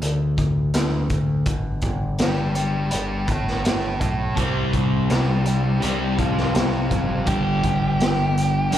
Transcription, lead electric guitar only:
2.20 D4 B4
2.55 D4 B4
2.92 D4 B4
3.31 E4 A4
3.66 E4 A4
4.00 E4 A4
5.10 D4 B4
5.46 D4 B4
5.84 D4 B4
6.19 C4 A4
6.56 C4 A4
6.92 C4 A4
7.27 G4

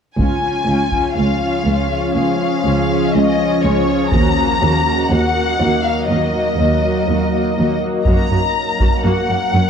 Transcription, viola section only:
0.19 C#4 F4
0.43 C#4 F4
0.68 C#4 F4
0.92 C#4 F4
1.17 C#4 F4
1.41 C#4 F4
1.66 C#4 F4
1.91 C#4 F4
2.16 C#4 F4
2.40 C#4 F4
2.65 C#4 F4
2.89 C#4 F4
3.14 C#4 F4
3.38 C#4 F4
3.63 C#4 F4
3.88 C#4 F4
4.12 A#3 F#4
4.37 A#3 F#4
4.61 A#3 F#4
4.85 A#3 F#4
5.11 A#3 F#4
5.35 A#3 F#4
5.60 A#3 F#4
5.85 A#3 F#4
6.10 A#3 F#4
6.34 A#3 F#4
6.58 A#3 F#4
6.84 A#3 F#4
7.09 A#3 F#4
7.33 A#3 F#4
7.57 A#3 F#4
7.81 A#3 F#4
8.06 A#3 F#4
8.31 A#3 F#4
8.80 A#3 F#4
9.03 A#3 F#4
9.29 A#3 F#4
9.54 F#3 C#4

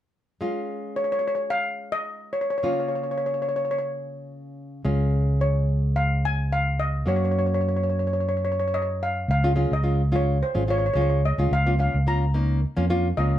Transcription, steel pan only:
0.96 C#5
1.04 C#5
1.12 C#5
1.19 C#5
1.28 C#5
1.35 C#5
1.50 F5
1.92 D#5
2.33 C#5
2.41 C#5
2.50 C#5
2.58 C#5
2.65 C#5
2.73 C#5
2.80 C#5
2.89 C#5
2.95 C#5
3.03 C#5
3.11 C#5
3.18 C#5
3.26 C#5
3.34 C#5
3.42 C#5
3.49 C#5
3.56 C#5
3.65 C#5
3.71 C#5
3.79 C#5
5.41 C#5
5.96 F5
6.25 G#5
6.53 F5
6.80 D#5
7.08 C#5
7.16 C#5
7.25 C#5
7.32 C#5
7.39 C#5
7.46 C#5
7.54 C#5
7.61 C#5
7.68 C#5
7.77 C#5
7.83 C#5
7.90 C#5
7.99 C#5
8.07 C#5
8.13 C#5
8.21 C#5
8.29 C#5
8.37 C#5
8.45 C#5
8.52 C#5
8.60 C#5
8.68 C#5
8.74 C#5 D#5
8.82 C#5
9.03 F5
9.31 F5
9.73 D#5
10.16 C#5
10.43 C5
10.70 C#5
10.78 C#5
10.86 C#5
10.94 C#5
11.01 C#5
11.10 C#5
11.25 D#5
11.53 F5
11.80 F5
12.08 A#5
13.17 D#5

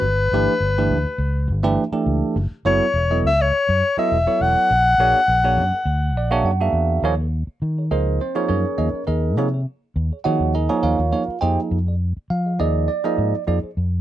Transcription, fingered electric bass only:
0.02 G1
0.32 G1
0.60 G1
0.89 D2
1.05 muted fingered electric bass stroke
1.18 C#2
1.48 G1
1.92 muted fingered electric bass stroke
2.06 C#2
2.36 F#1
2.51 muted fingered electric bass stroke
2.65 F#1
2.94 E1
3.23 C#2
3.69 F#2
3.97 muted fingered electric bass stroke
4.12 E1
4.41 E1
4.71 A#1
4.98 A#1
5.28 A#1
5.57 F#2
5.72 muted fingered electric bass stroke
5.85 D2
6.15 A#1
6.44 F#2
6.73 E2
7.02 D#2
7.47 muted fingered electric bass stroke
7.62 D#3
7.91 C#2
8.49 F#2
8.78 D#2
8.93 muted fingered electric bass stroke
9.08 D#2
9.38 C3
9.96 D#2
10.26 D#3
10.40 D#2
10.83 D#2
10.99 D#2
11.28 muted fingered electric bass stroke
11.42 F2
11.71 F2
12.17 muted fingered electric bass stroke
12.30 F3
12.60 D#2
13.18 G#2
13.48 F2
13.63 muted fingered electric bass stroke
13.77 F2

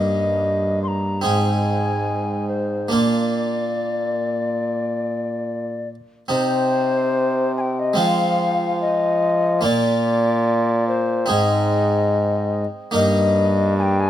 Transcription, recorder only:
Already playing: D#5
0.83 C6
0.88 A#5
1.24 G#5
2.48 C5
2.92 D5
6.30 C5
7.57 G5 G#5
7.79 D#5
7.98 F5
8.81 D#5
9.64 D5
10.88 C5
11.31 D#5
12.95 D#5
13.78 G#5
13.82 G5
14.00 G#5

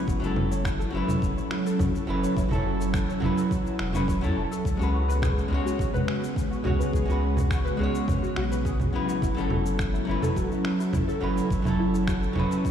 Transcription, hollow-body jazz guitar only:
Already playing: F#3 C#4 E4 B4
0.20 F#3 C#4
0.24 E4 A4
0.91 F#3 C#4
0.95 E4 B4
2.07 F#3 C#4 E4 B4
2.49 F#3 C#4
2.53 E4 A4
3.20 F#3 C#4 E4
3.26 B4
3.93 F#3 C#4 E4 B4
4.21 F#3 C#4 E4 A4
4.77 G#3 C#4
4.81 F#4 B4
5.48 G#3 C#4
5.53 F#4 C#5
6.64 G#3 C#4 F#4 C#5
7.06 G#3 C#4
7.10 F#4 B4
7.77 G#3 C#4
7.81 F#4 C#5
8.93 F#3 C#4 E4 B4
9.35 F#3 C#4 E4
9.40 A4
10.05 F#3 C#4
10.09 E4 B4
11.21 F#3 C#4 E4 B4
11.62 F#3 C#4
11.66 E4 A4
12.33 F#3 C#4
12.37 E4 B4

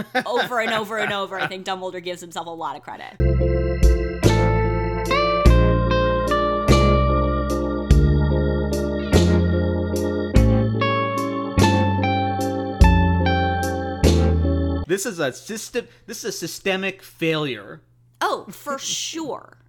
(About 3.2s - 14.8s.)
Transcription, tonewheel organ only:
Already playing: F3 C5 E5
5.45 G#3 D4 A#4
10.35 G3 C#4 A4

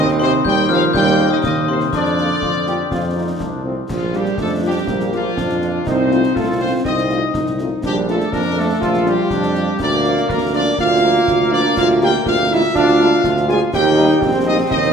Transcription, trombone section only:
Already playing: C4
0.46 A#3
1.94 D4
2.42 F4
2.68 G4
2.92 F4
3.16 D#4
3.40 D4
3.65 C4
4.39 D4
4.88 A#3
5.37 D4
5.85 D#4
6.35 F4
6.85 C4
7.35 D#4
7.84 D4
8.32 D4
8.81 F4
9.31 D4
9.80 A#3
10.76 A#3
12.75 D4
13.25 F4
13.75 D#4
14.23 C4

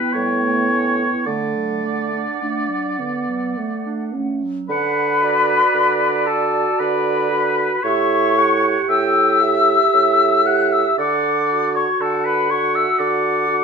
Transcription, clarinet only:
Already playing: E4
0.15 G3
0.43 A3
0.71 C#4
0.99 E4
1.26 D3
1.56 F#3
1.83 A3
2.13 D4
2.42 A3
2.69 F#3
2.99 D3
3.29 F#3
3.58 A3
3.86 D4
4.15 A3
4.44 F#3
4.71 F#5
5.22 D5
7.85 E5
8.38 F#5
8.89 G5
9.42 E5
10.99 F#5
12.03 F#5

